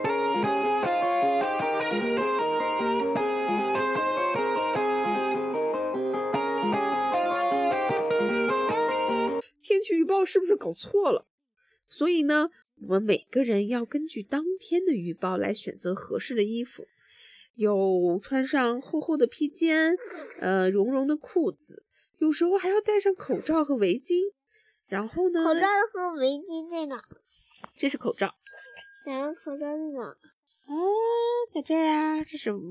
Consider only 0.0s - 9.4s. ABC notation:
X:1
M:4/4
L:1/16
Q:1/4=153
K:Dblyd
V:1 name="Lead electric guitar"
B4 A4 F6 G2 | G2 B4 c2 B6 z2 | A6 c2 c4 B4 | A6 z8 z2 |
B4 A4 F6 G2 | G2 B4 c2 B6 z2 |]
V:2 name="Clean electric guitar"
[DA]3 [A,F] [DG]2 [CA]2 [Ec]2 [Fd]2 [DA]2 [Ec]2 | [EB]3 [A,F] [B,G]2 [CA]2 [EB]2 [Ec]2 [B,G]2 [DB]2 | [CA]3 [A,F] [CG]2 [CA]2 [Ec]2 [Fd]2 [CA]2 [Ec]2 | [CA]3 [A,F] [CG]2 [CA]2 [EB]2 [Ec]2 [CG]2 [CA]2 |
[DA]3 [A,F] [DG]2 [CA]2 [Ec]2 [Fd]2 [DA]2 [Ec]2 | [EB]3 [A,F] [B,G]2 [CA]2 [EB]2 [Ec]2 [B,G]2 [DB]2 |]